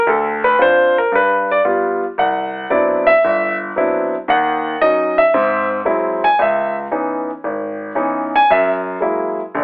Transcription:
grand piano
0.07 D2 A4
0.44 B4
0.59 C4 D4 F4 C5
0.98 A#4
1.12 G2 B4
1.51 D5
1.65 G3 B3 F4
2.18 C2 F#5
2.70 F#3 B3 C4 D4 E4 D5
3.07 E5
3.25 G1
3.76 F#3 B3 C4 D4 E4
4.28 D#2 D#3 F#5
4.81 F#3 C#4 D#4 D#5
5.18 E5
5.34 G#2 C4
5.85 F#3 G#3 C4 E4
6.24 G#5
6.39 C#2 E5
6.91 E3 B3 C#4 D#4
7.44 G#1
7.95 E3 B3 C#4 D#4
8.36 G#5
8.51 F#2 E5
9.01 F#3 G#3 A#3 E4
9.54 A#1 D3

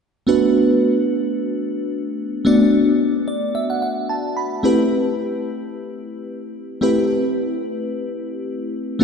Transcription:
fm electric piano
0.27 A3 B3 D4 F#4 B4
2.45 A3 B3 D4 F#4 D5
3.28 D5
3.55 E5
3.70 F#5
3.82 F#5
4.09 A5
4.37 B5
4.63 A3 C4 E4 G4 B4
6.81 A3 C4 E4 G4 B4
8.99 A3 B3 D4

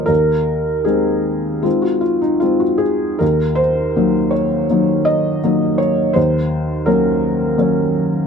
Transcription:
felt piano
Already playing: F3 A#3 F4 A#4 C5 C#5 D#5
0.06 D#2 A#4
0.84 G#3 C4 D#4 G#4
1.63 G#3 C4 D#4 F4
1.82 F#4
2.01 F4
2.22 D#4
2.40 G#3 C4 D#4 F4
2.60 F#4
2.78 G#4
3.19 D#2 A#4
3.55 C5
3.96 F#3 A#3 D#4
4.31 C#5
4.70 F#3 A#3 D#4
5.05 D#5
5.44 F#3 A#3 D#4
5.78 C#5
6.13 D#2 C5
6.86 F#3 A#3 C#4 A#4
7.58 F#3 A#3 C#4

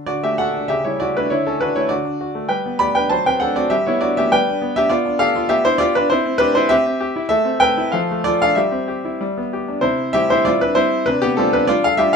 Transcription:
grand piano
0.06 D3 F#4 D5
0.23 A3 G4 E5
0.38 F#4 A4 F#5
0.54 D4
0.68 C#3 G4 E5
0.85 G3 E4 C#5
1.00 E4 F#4 D5
1.17 A3 D4 B4
1.30 D3 E4 C#5
1.46 C#4 D4 A4
1.60 D4 F#4 B4
1.76 A3 E4 C#5
1.89 D3 F#4 D5
2.05 D4
2.21 F#4
2.35 A3
2.49 G3 B4 G5
2.66 B3
2.79 G4 D5 B5
2.95 D4 B4 G5
3.10 F#3 C5 A5
3.26 C4 B4 G5
3.40 D4 A4 F#5
3.56 C4 F#4 D5
3.70 G3 G4 E5
3.87 B3 E4 C#5
4.01 D4 F#4 D5
4.17 B3 G4 E5
4.32 G3 B4 G5
4.48 D4
4.62 B3
4.76 D4 G4 E5
4.89 B3 F4 D5
5.05 D4
5.19 G4 A4 F5
5.36 F4
5.49 B3 G4 E5
5.65 D4 E4 C5
5.78 F4 G4 D5
5.95 D4 F4 B4
6.10 C4 E4 C5
6.26 C4
6.38 D4 G4 B4
6.55 E4 C5
6.69 C4 G4 E5
6.86 C4
7.01 G4
7.16 E4
7.29 A3 A4 E5
7.45 C4
7.60 A4 B4 G5
7.78 E4
7.92 F3 A4 F5
8.11 A3
8.24 F4 A4 D5
8.41 D4 A4 F5
8.55 G3 G4 E5
8.72 C4
8.88 G4
9.05 E4
9.21 G3
9.37 B3
9.53 G4
9.68 D4
9.81 C3 E4 C5
10.13 G3 C4 E4 G4 E5
10.30 E4 C5
10.45 G3 C4 E4 F4 D5
10.61 D4 B4
10.75 G3 C4 E4 C5
11.06 C3 D4 B4
11.22 B3 G4
11.37 G3 C4 D4 F4 A4
11.53 D4 B4
11.67 G3 D4 F4 D5
11.84 A4 F5
11.97 G3 D4 F4 G4 E5

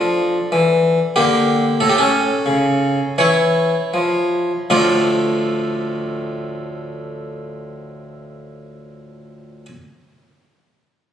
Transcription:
harpsichord
Already playing: F3 D4 A4
0.52 E3
1.16 D3 A#3 G4
1.80 A2 A4
1.90 G4
1.98 C#4 A4
2.46 C#3
3.18 E3 E4 C#5
3.94 F3
4.70 D2 A2 F3 A3 D4 F4 D5

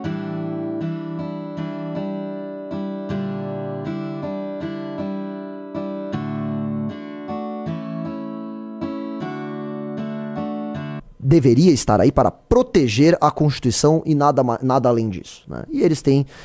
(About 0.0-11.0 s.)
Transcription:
steel-string acoustic guitar
0.04 A2 E3 G3 D4 E4
0.81 E3 G3 D4 E4
1.19 G3 D4 E4
1.57 E3 G3 D4 E4
1.95 G3 D4 E4
2.71 G3 D4 E4
3.09 A#2 D3 G3 D4 E4
3.84 D3 G3 D4 E4
4.22 G3 D4 E4
4.60 D3 G3 D4 E4
4.98 G3 D4 E4
5.74 G3 D4 E4
6.12 A2 D3 A3 D4 F#4
6.89 D3 A3 D4 F#4
7.28 A3 D4 F#4
7.66 E3 A3 C#4 E4
8.05 A3 C#4 E4
8.81 A3 C#4 E4
9.20 D3 A3 D4 F#4
9.97 D3 A3 D4 F#4
10.36 A3 D4 F#4
10.74 D3 A3 D4 F#4

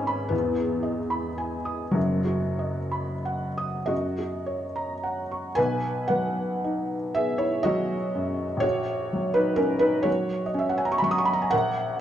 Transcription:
felt piano
Already playing: G#1 G#2 C#4 D#4 G#4 B4 G#5 B5
0.07 B5
0.29 E2 B3
0.56 G#4
0.83 D#5
1.10 B5
1.38 G#5
1.65 D#6
1.91 F#1 F#2 F#3
2.25 F#4
2.59 D#5
2.92 B5
3.25 F#5
3.58 D#6
3.86 F#2 F#4 D#5
4.19 F#4
4.46 C#5
4.76 A#5
5.04 F#5
5.31 C#6
5.55 B1 B4 G#5
6.08 F#3 B4 F#5
6.64 D#4
7.15 B3 G#4 E5
7.38 E4 C#5
7.63 F#3 F#4 D#5
8.15 F#2
8.57 A#1 C#5
8.62 F#4
9.13 F#3
9.34 D#4 B4
9.56 C#4 A#4
9.79 D#4 B4
10.03 F#3 F#4 C#5
10.46 D#5
10.54 C#4
10.59 E5
10.69 F#5
10.78 G#5
10.85 A#5
10.92 C#6
10.98 F#3 B5
11.04 C#6
11.11 D#6
11.18 C#6
11.25 B5
11.33 A#5
11.42 G#5
11.51 A#1 A#4 F#5

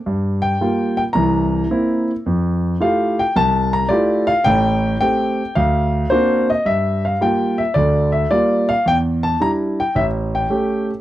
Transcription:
grand piano
0.06 G2
0.42 G5
0.61 G3 A#3 F4
0.97 G5
1.13 C2 E3 A#5
1.71 A#3 C4 E4
2.26 F2
2.80 A3 E4 F4 G4 F5
3.19 G5
3.36 C2 A5
3.73 A#5
3.89 A3 E4 F4 G4 D5
4.27 F5
4.44 A1 A2 G5
5.01 A3 C4 G4 G5
5.55 D2 F5
6.10 A#3 C4 D4 F#4 C5
6.50 D#5
6.65 G2 E5
7.05 F5
7.21 G3 A#3 F4 G5
7.58 E5
7.74 D2 D3 D5
8.12 E5
8.30 G3 A#3 F4 D5
8.69 F5
8.86 E2 G5
9.23 A5
9.40 G3 D4 E4 A#5
9.80 G5
9.95 A1 E5
10.35 G5
10.50 A3 C#4 G4

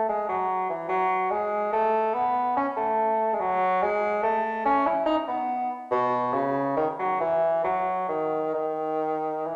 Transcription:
bassoon
0.09 G#3
0.29 F#3
0.69 E3
0.89 F#3
1.31 G#3
1.73 A3
2.14 B3
2.57 C#4
2.77 A3
3.34 G#3
3.40 F#3
3.82 G#3
4.23 A3
4.65 C#4
4.86 E4
5.06 D#4
5.28 B3
5.91 B2
6.33 C#3
6.77 D#3
6.99 F#3
7.20 E3
7.64 F#3
8.09 D#3
8.54 D#3
9.46 E3

